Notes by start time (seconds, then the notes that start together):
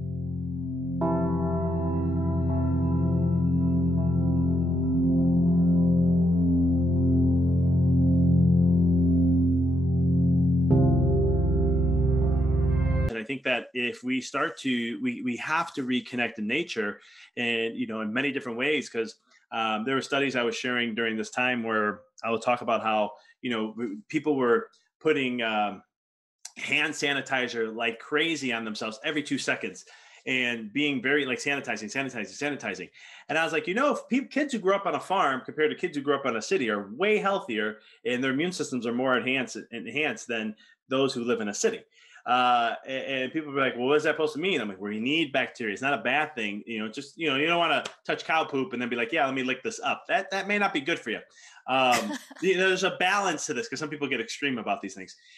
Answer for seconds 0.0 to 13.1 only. Already playing: F2 C3
1.01 E4
10.71 C3
11.96 F2 C3
12.72 C5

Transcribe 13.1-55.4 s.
And I think that if we start to, we we have to reconnect in nature, and you know, in many different ways because um, there were studies I was sharing during this time where I will talk about how you know people were putting um, hand sanitizer like crazy on themselves every two seconds and being very like sanitizing, sanitizing, sanitizing. And I was like, you know, if people, kids who grew up on a farm compared to kids who grew up on a city are way healthier and their immune systems are more enhanced enhanced than those who live in a city. Uh, and, and, people be like, well, what is that supposed to mean? I'm like, well, you need bacteria. It's not a bad thing. You know, just, you know, you don't want to touch cow poop and then be like, yeah, let me lick this up. That, that may not be good for you. Um, you know, there's a balance to this because some people get extreme about these things.